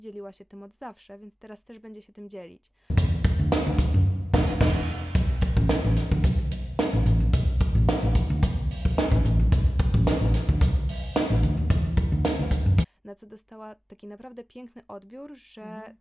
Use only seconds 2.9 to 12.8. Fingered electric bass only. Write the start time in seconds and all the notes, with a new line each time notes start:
2.98 E2
3.39 D2
3.67 D2
3.94 F#2
4.34 E1
4.61 E1
5.15 B1
5.57 A1
5.84 A1
6.11 D2
6.24 B1
6.93 A1
7.06 A1
7.20 A#1
7.34 B1
7.75 A1
8.03 A1
8.30 D2
8.43 B1
9.12 A1
9.25 A1
9.40 A#1
9.52 B1
9.94 A1
10.21 A1
10.49 D2
10.61 B1
11.30 A1
11.43 D2
11.57 D#2
11.70 E2
12.12 D2
12.39 D2
12.66 F#2
12.78 E3